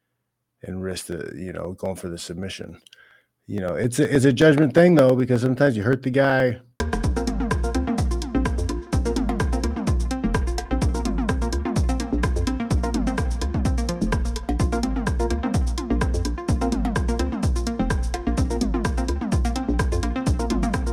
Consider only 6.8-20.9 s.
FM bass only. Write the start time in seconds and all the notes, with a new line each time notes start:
6.80 D#2
6.93 F1
7.04 A#1
7.27 G#1
7.75 C#2
8.35 A#1
8.58 F2
8.69 A#1
8.93 A#1
9.16 G#1
9.63 C#2
10.24 F1
10.71 A#1
10.82 A#1
11.05 G#1
11.53 C#2
12.13 A#1
12.36 F2
12.47 A#1
12.71 A#1
12.94 G#1
13.41 C#2
14.02 F1
14.49 A#1
14.60 A#1
14.83 G#1
15.30 C#2
15.90 A#1
16.14 F2
16.25 A#1
16.49 A#1
16.72 G#1
17.19 C#2
17.79 F1
18.27 A#1
18.38 A#1
18.61 G#1
19.09 C#2
19.69 A#1
19.92 F2
20.03 A#1
20.27 A#1
20.50 G#1